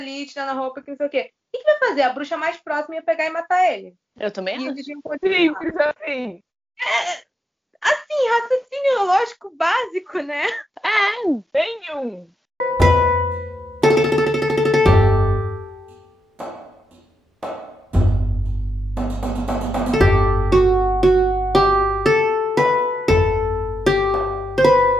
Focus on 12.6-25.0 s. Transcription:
Already playing: B4
12.79 D2 B4, riq, darbuka dum
13.31 riq, darbuka ka
13.82 A4, riq, darbuka tek
13.90 A4
13.97 A4
14.04 A4
14.12 A4
14.18 A4
14.26 A4
14.34 A4, riq
14.42 A4
14.50 A4
14.57 A4
14.65 A4
14.74 A4
14.85 G1 G4, riq, darbuka dum
15.88 riq
16.39 riq, darbuka tek
16.91 riq, darbuka ka
17.43 riq, darbuka tek
17.93 G1, riq, darbuka dum
18.45 riq, darbuka ka
18.97 riq, darbuka tek
19.10 riq
19.23 riq, darbuka ka
19.35 riq
19.48 riq, darbuka tek
19.61 riq
19.74 riq, darbuka ka
19.86 riq
19.93 A4
20.00 G1 G4, darbuka dum
20.52 F#4
21.03 F#4
21.55 G4, darbuka tek
22.06 A4
22.57 B4, darbuka tek
23.08 G1 A4, darbuka dum
23.86 G4
24.14 darbuka tek
24.58 C5
24.64 B4

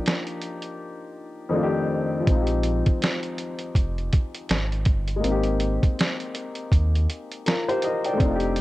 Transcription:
Already playing: F3 A#3 D4 D#4 G4
0.06 snare, closed hi-hat
0.27 closed hi-hat
0.42 closed hi-hat
0.62 closed hi-hat
1.49 F2 D#3 A3
1.54 C4 D4 F4
1.63 G4
2.20 F3 G#3
2.27 A#1 C4 D#4, kick, closed hi-hat
2.35 F4
2.42 G4
2.47 closed hi-hat
2.63 closed hi-hat
2.86 kick, closed hi-hat
3.02 snare, closed hi-hat
3.23 closed hi-hat
3.38 closed hi-hat
3.59 closed hi-hat
3.75 F1, kick, closed hi-hat
3.98 closed hi-hat
4.13 kick, closed hi-hat
4.35 closed hi-hat
4.49 G#1, snare, closed hi-hat
4.72 closed hi-hat
4.85 G1, kick, closed hi-hat
5.08 closed hi-hat
5.16 G#3 A#3
5.24 G#1 C4 D#4, closed hi-hat
5.31 G4
5.43 closed hi-hat
5.60 closed hi-hat
5.83 kick, closed hi-hat
5.99 snare, closed hi-hat
6.20 closed hi-hat
6.35 closed hi-hat
6.55 closed hi-hat
6.72 D#2, kick, closed hi-hat
6.95 closed hi-hat
7.10 closed hi-hat
7.32 closed hi-hat
7.46 F4 A#4, snare, closed hi-hat
7.68 G4 C5, closed hi-hat
7.82 A#4 D#5, closed hi-hat
8.04 D5 G5, closed hi-hat
8.13 A3
8.17 F1 C4 D4, kick, closed hi-hat
8.24 D#4 F4
8.35 G4
8.40 closed hi-hat
8.56 closed hi-hat

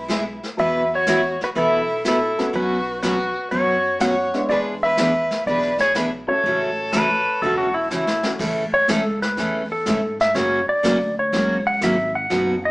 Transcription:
Already playing: B1 E4 B4
0.08 E3 G#3 B3 E4 G#4, snare, hi-hat pedal
0.43 snare
0.57 E2 E3 F#3 B3 E4 F#4 B4 E5, brush sweep, kick
0.94 F#4 C#5
1.07 E3 B3 E4 F#4 B4, snare, hi-hat pedal
1.41 F#4 B4, snare
1.55 B1 E3 B3 E4 F#4 A4 B4, brush sweep, kick
2.05 E3 B3 E4 F#4 A4 B4, snare, hi-hat pedal
2.38 F#3 B3 C#4 F#4, snare
2.53 B1 B2 F#3 B3 C#4 F#4 B4, brush sweep, kick
3.02 B2 F#3 B3 C#4 F#4 B4, snare, hi-hat pedal
3.51 F#2 B2 F#3 B3 C#4 F#4 C#5, brush sweep, kick
4.00 B2 F#3 B3 C#4 F#4 C#5 F#5, snare, hi-hat pedal
4.34 G#3 B3 D4 E4, snare
4.49 E2 E3 B3 D4 G#4 B4 D5, brush sweep, kick
4.83 B4 E5
4.97 E3 B3 D4 G#4, snare, hi-hat pedal
5.31 snare
5.46 B1 E3 B3 D4 G#4 B4 D5, brush sweep, kick
5.62 snare
5.78 G#4 C#5, snare
5.95 E3 B3 D4 E4 G#4 B4, snare, hi-hat pedal
6.27 F#3 A3 C#4 E4 A4 C#5
6.43 A1 C#3 E3 A3 C#4 F#4, brush sweep, kick
6.93 C#3 E3 A3 C#4 F#4 B4, snare, hi-hat pedal
7.42 E1 C#3 E3 F#3 A3 C#4 E4 F#4 A4, brush sweep, kick
7.58 F#4
7.74 E4
7.91 C#3 E3 A3 C#4 E4 F#4, snare, hi-hat pedal
8.07 snare
8.23 E3 A3 C#4 F#4, snare
8.39 A1 C#3 E3 A3 C#4 A4, brush sweep, kick, snare, crash
8.74 C#5
8.88 C#2 C#3 E3 A3 C#4 A4, kick, snare, hi-hat pedal
9.22 B4, snare
9.37 E2 C#3 E3 A3 C#4 A4, brush sweep, kick, snare
9.72 A4
9.86 G#2 C#3 E3 A3 C#4 A4, kick, snare, hi-hat pedal
10.20 E5, snare
10.35 F#2 C#3 F#3 A#3 C#4 F#4 C#5, brush sweep, kick, snare
10.69 D5, muted upright bass stroke
10.83 D2 C#3 F#3 A#3 C#4 F#4, kick, snare, hi-hat pedal
11.19 C#5
11.32 C#2 C#3 F#3 A#3 C#4 F#4, brush sweep, kick, snare
11.67 F#5
11.81 G#1 C#3 F#3 A#3 C#4 F#4 E5, kick, snare, hi-hat pedal
12.15 F#5
12.30 F#1 B2 F#3 B3 D#4 F#4, brush sweep, kick, snare
12.65 D#5

